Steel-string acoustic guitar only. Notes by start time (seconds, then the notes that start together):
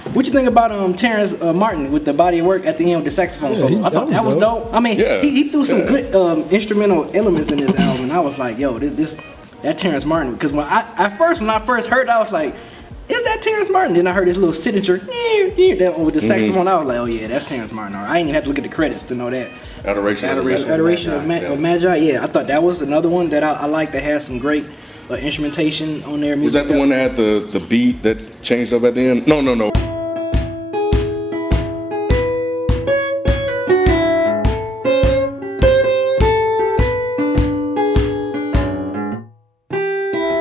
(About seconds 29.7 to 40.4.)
Already playing: G#4
29.75 E2 E4
30.16 E4
30.32 E3
30.73 G#4
30.92 E2
31.32 E4
31.51 E3
31.91 G#4
32.09 E2 B4
32.69 E3
32.87 C#5
33.25 E2 C#5
33.48 B4
33.67 D4 F#4
33.85 F#2 E4
34.25 G#2
34.45 A2 A4
34.84 C#4 C5
35.03 E3
35.42 G4
35.59 E2 C5
35.84 C5
36.18 E3 A4
36.59 G4
36.77 E2 B4
37.18 D4
37.35 E3
37.76 G#4
37.95 E2
38.34 D4
38.53 F#2
38.94 G#2
39.12 A2
39.70 E3 G4
40.13 E4
40.30 E2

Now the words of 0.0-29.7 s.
What you think about um Terrace uh, Martin with the body of work at the end with the saxophone Yeah, solo? I thought that that was was dope. I mean, Yeah, he, he threw some yeah. good um, instrumental elements in this album, and I was like, yo, this this that Terrace Martin. Because when I at first when I first heard, it, I was like. Is that Terrace Martin? Then I heard his little signature that one with the saxophone. Mm-hmm. I was like, "Oh yeah, that's Terrace Martin." Right. I didn't even have to look at the credits to know that. Adoration. Adoration. Magi. Adoration of, Ma- Yeah. of Magi. Yeah, I thought that was another one that I, I like that has some great uh, instrumentation on there. Was that the one that had the, the beat that changed up at the end? No, no, no.